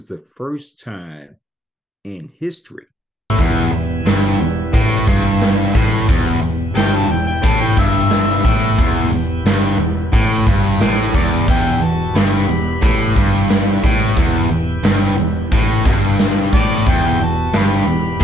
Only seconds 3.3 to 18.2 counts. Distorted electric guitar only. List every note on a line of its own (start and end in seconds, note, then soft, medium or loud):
3.40 3.72 E2 medium
3.73 4.00 E2 medium
4.06 4.39 G2 loud
4.40 4.67 E2 medium
4.73 5.06 A2 medium
5.07 5.74 G2 loud
5.74 6.07 A2 medium
6.08 6.40 E2 medium
6.41 6.69 E2 medium
6.75 7.08 G2 loud
7.09 7.37 E2 medium
7.42 7.76 A2 loud
7.77 8.44 G2 loud
8.45 8.78 A2 loud
8.79 9.11 E2 medium
9.13 9.40 E2 medium
9.46 9.79 G2 medium
9.80 10.07 E2 medium
10.12 10.46 A2 loud
10.47 10.79 G2 loud
10.81 11.13 A2 loud
11.14 11.47 E2 medium
11.48 11.80 E2 medium
11.82 12.09 E2 medium
12.16 12.48 G2 loud
12.49 12.76 E2 medium
12.82 13.15 A2 medium
13.15 13.82 G2 loud
13.84 14.17 A2 medium
14.17 14.50 E2 medium
14.51 14.78 E2 medium
14.84 15.17 G2 loud
15.18 15.45 E2 medium
15.52 15.85 A2 loud
15.85 16.51 G2 loud
16.53 16.86 A2 medium
16.87 17.19 E2 medium
17.21 17.47 E2 medium
17.53 17.86 G2 medium
17.87 18.15 E2 medium
18.20 18.24 A2 medium